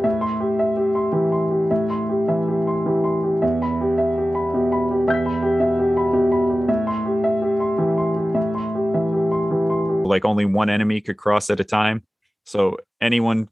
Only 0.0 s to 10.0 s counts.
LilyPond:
<<
  \new Staff \with { instrumentName = "Grand piano" } { \time 3/4 \key a \dorian \tempo 4 = 108 << { \tuplet 3/2 { r8 c'''4 } r2 | r2. | \tuplet 3/2 { r8 b''4 } r2 | <e''' g''' b'''>2. |
\tuplet 3/2 { r8 c'''4 } r2 | r2. | } \\ { \tuplet 3/2 { e''4 g'8 e''8 g'8 c'''8 g'8 c'''8 g'8 } | \tuplet 3/2 { e''8 c'''8 g'8 e''8 g'8 c'''8 g'8 c'''8 g'8 } | \tuplet 3/2 { e''4 g'8 e''8 g'8 b''8 g'8 b''8 g'8 } | \tuplet 3/2 { e''8 b''8 g'8 e''8 g'8 b''8 g'8 b''8 g'8 } |
\tuplet 3/2 { e''4 g'8 e''8 g'8 c'''8 g'8 c'''8 g'8 } | \tuplet 3/2 { e''8 c'''8 g'8 e''8 g'8 c'''8 g'8 c'''8 g'8 } | } >> }
  \new Staff \with { instrumentName = "Grand piano" } { \clef bass \time 3/4 \key a \dorian a,2 e4 | a,4 e4 e4 | e,2 b,4 | e,4 b,4 b,4 |
a,2 e4 | a,4 e4 e4 | }
>>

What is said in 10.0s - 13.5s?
like only one enemy could cross at a time. So anyone